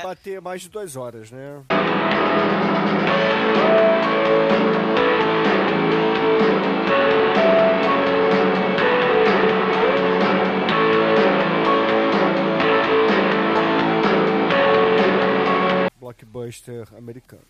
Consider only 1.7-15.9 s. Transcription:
Already playing: E1 E2 B2 E3 G#3 B3 E4 G#4 E5 B5 E6
1.87 B1 B2 E3, kick, open hi-hat
2.02 tambourine
2.11 E1 E2 B2 E3 G#4, kick, snare
2.24 snare
2.36 E1 B4, snare, tambourine
2.48 snare
2.58 E1 E2 B2 E3, snare, tambourine
2.72 snare, tambourine
2.82 E1 B2 E3 G#4, snare, tambourine
2.97 snare
3.06 A1 A2 E3 A3 C#4 E4 A4 C#5 E5 C#6 E6, kick, crash
3.10 A4
3.31 A1, kick, ride
3.54 A1 B4, snare, ride, tambourine
3.58 E5
3.78 A1, kick, ride, tambourine
4.01 A1 A4 C#5, ride, tambourine
4.25 A1 A2 E3 A3 A4, kick, ride, tambourine
4.48 A1 A2 E3 A3, snare, ride, tambourine
4.73 A1 F#4, ride, tambourine
4.95 A1 A2 E3 A3 C#4 E4 A4 B4, kick, ride
5.19 A1 A4, kick, ride
5.44 A1 B4, snare, ride, tambourine
5.67 A1 G#4, kick, ride, tambourine
5.91 A1 A4, ride, tambourine
6.15 A2 E3 A3 A4, kick, ride, tambourine
6.38 A1 A2 E3 A3, snare, ride, tambourine
6.63 A1 F#4, ride, tambourine
6.87 F#1 F#2 C#3 F#3 C#4 F#4 A4 C#5 F#5, kick, ride
6.91 A4
7.11 F#1, kick, ride
7.35 F#1 B4 E5, snare, ride, tambourine
7.58 F#1, kick, ride, tambourine
7.81 F#1 A4, ride, tambourine
7.87 C#5
8.05 F#1 F#2 C#3 F#3 A4, kick, ride, tambourine
8.20 snare
8.29 F#1 F#2 C#3 F#3, snare, ride, tambourine
8.53 F#1 F#4, ride, tambourine
8.76 F#1 F#2 C#3 F#3 C#4 A4, kick, ride, tambourine
8.81 F#4 A4 B4
9.02 F#1, kick, ride
9.26 F#1, snare, ride, tambourine
9.30 A4
9.49 F#1, kick, ride, tambourine
9.73 F#1 A4 C#5, ride, tambourine
9.96 F#2 C#3 F#3 A4, kick, ride, tambourine
10.10 snare
10.21 F#1 F#2 C#3 F#3, snare, ride, tambourine
10.45 F#1 F#4, ride, tambourine
10.68 A1 A2 E3 A3 C#4 E4 A4 C#5 E5, kick, ride
10.93 A1, kick, ride
11.16 A1 B4, snare, ride, tambourine
11.40 A1, kick, ride, tambourine
11.65 A1 A4 C#5, ride, tambourine
11.87 A1 A2 E3 A3 A4, kick, ride, tambourine
12.12 A1 A2 E3 A3, snare, ride, tambourine
12.37 A1 F#4, ride, tambourine
12.59 A1 A2 E3 A3 C#4 E4 A4, kick, ride
12.64 A4
12.84 A1, kick, ride
13.07 A1, snare, ride, tambourine
13.31 A1, kick, ride, tambourine
13.55 A1 A4, ride, tambourine
13.79 A2 E3 A3 A4, kick, ride, tambourine
14.01 A1 A2 E3 A3, snare, ride, tambourine
14.27 A1 F#4, ride, tambourine
14.49 F#1 F#2 C#3 F#3 C#4 F#4 A4 C#5 F#5 C#6 E6, kick, ride
14.53 F#3
14.74 F#1, kick, ride
14.98 F#1 B4, snare, ride, tambourine
15.22 F#1, kick, ride, tambourine
15.46 F#1 A4 C#5, ride, tambourine
15.69 F#1 F#2 C#3 F#3 A4, kick, ride, tambourine

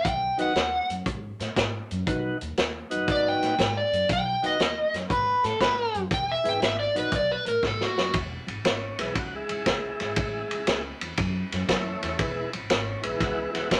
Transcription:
0.05 B1 G5, kick, closed hi-hat
0.38 D#2 D#3 F#3 B3 D#4 F#4, closed hi-hat
0.42 F#5
0.55 D#2, snare, closed hi-hat
0.89 F#2, closed hi-hat
1.06 G#2, kick, closed hi-hat
1.40 A2, snare, closed hi-hat
1.56 G#2, kick, snare, closed hi-hat
1.91 F#2, closed hi-hat
2.06 B1 D#3 F#3 B3 D#4 F#4, kick, closed hi-hat
2.41 D#2, closed hi-hat
2.57 D#2, snare, closed hi-hat
2.90 F#2 D#3 F#3 B3 D#4 F#4, closed hi-hat
3.08 G#2 D5, kick, closed hi-hat
3.28 G5
3.42 A2, snare, closed hi-hat
3.59 G#2, kick, snare, closed hi-hat
3.77 D5
3.92 F#2, closed hi-hat
4.09 B1 G5, kick, closed hi-hat
4.42 D#2 D#3 F#3 B3 D#4 F#4, closed hi-hat
4.46 D#5
4.59 D#2, snare, closed hi-hat
4.93 F#2, snare, closed hi-hat
5.10 G#2 B4, kick, closed hi-hat
5.44 A2 A4, snare, closed hi-hat
5.60 G#2 B4, kick, snare, closed hi-hat
5.94 F#2, closed hi-hat
6.11 E1 G5, kick, closed hi-hat
6.32 E5
6.44 G#1 E3 G#3 B3 E4 G#4, closed hi-hat
6.49 G5
6.61 G#1 E5, snare, closed hi-hat
6.80 D5
6.95 A#1 D#3 F#3 B3 D#4 F#4, closed hi-hat
6.99 B4
7.12 B1 D5, kick, closed hi-hat
7.32 B4
7.45 A2 A#4, closed hi-hat
7.63 G#2, kick, snare
7.67 A4
7.81 F#4, snare
7.96 F#2, snare
8.13 E1, kick, ride
8.47 G#1, ride
8.64 G#1 C#4, snare, ride
8.98 B1 E3 G#3 B3 E4, snare, ride
9.15 C#2 F#4, kick, ride
9.35 G#3 E4
9.49 C#2, ride
9.66 C#2, kick, snare, ride
10.00 G#1, snare, ride
10.16 A1, kick, ride
10.51 C#2, ride
10.67 C#2, snare, ride
11.01 E2, ride
11.17 F#2, kick, ride
11.52 F#2, snare, ride
11.67 F#2 E3 A3 C#4 E4, kick, snare, ride
12.03 E2, snare, ride
12.18 E1 E3 G#3 B3 E4, kick, ride
12.53 G#1, ride
12.70 G#1, snare, ride
12.74 C#4
13.02 B1 E3 G#3 B3 E4, ride
13.20 C#2 F#4, kick, snare, ride
13.41 E4
13.53 C#2 E3 G#3 B3 F#4, snare, ride
13.71 C#2, kick, snare, ride

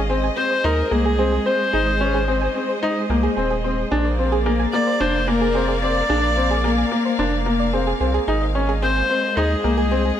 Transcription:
Already playing: G#1 G#3 G#4 D#5 F5
0.10 C4 G#4
0.21 C5 G#5
0.37 C4 C5
0.51 C5
0.64 D#2 D#4 A#4 C5
0.91 C2 A#3 G#4 G#5
1.05 G#4
1.19 C4 G#4
1.32 G#4
1.46 C4 C5
1.73 G#1 D#4 G#4
1.87 D#5
2.01 C#4
2.14 G#4
2.28 C4 G#4
2.41 G#5
2.55 C4
2.69 C5
2.82 D#4 C5
3.10 C2 A#3 G#5
3.23 G#4
3.37 D#1 C4 G#4
3.50 G#4
3.64 C4 C5
3.91 A#1 A#3 D4 G#4
4.02 A#4 D5
4.10 D5
4.17 C4 F5
4.32 G#4
4.46 A#3 G#4
4.59 G#5
4.73 A#3 D5
4.87 C5
5.00 F1 D4 C5
5.28 A#3 A#4 G#5
5.41 G#4
5.55 C4 G#4
5.68 G#4
5.82 C4 C5 D5
6.09 A#1 D4 G#4
6.23 D5
6.37 C4
6.51 G#4
6.64 A#3 G#4
6.78 G#5
6.92 A#3
7.05 C5
7.19 F1 D4 C5
7.46 A#3
7.60 D5
7.73 C4 G#4
7.87 G#4
8.00 C2 C4 G#4
8.14 G#4
8.28 G#1 G#3 D#4 G#4
8.41 D#5
8.53 C#4 G#4
8.58 D#5
8.69 G#4
8.82 C4 G#4 C5
8.96 G#5
9.10 C4
9.23 C5
9.37 D#2 D#4 G#4 C5
9.64 C2 A#3 G#5
9.78 G#4
9.91 C4 G#4
10.05 G#4

